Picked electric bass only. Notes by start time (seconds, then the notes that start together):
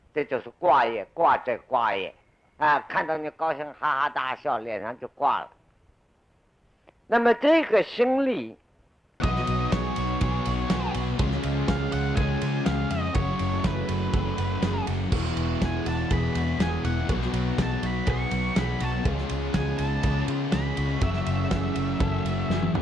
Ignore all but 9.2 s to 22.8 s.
9.24 B1
9.48 B1
9.72 B1
9.98 B1
10.21 B1
10.47 B1
10.71 B1
10.96 B1
11.19 C#2
11.45 C#2
11.68 C#2
11.94 C#2
12.17 C#2
12.42 C#3
12.67 C#2
12.91 F2
13.16 F#1
13.41 F#1
13.64 F#1
13.90 F#1
14.14 F#1
14.39 F#1
14.63 F#1
14.88 F#1
15.13 E1
15.37 E1
15.62 E1
15.87 E1
16.11 E1
16.36 E2
16.59 E1
16.85 E1
17.09 B1
17.34 B1
17.59 B1
17.83 B1
18.07 B1
18.32 B1
18.57 B1
18.81 B1
19.06 C#2
19.31 C#2
19.55 C#2
19.80 C#2
20.04 C#2
20.28 C#3
20.53 C#2
20.78 C#2
21.02 F#1
21.27 F#1
21.51 F#1
21.77 F#1
22.00 F#1
22.25 F#1
22.50 F#1
22.74 D#2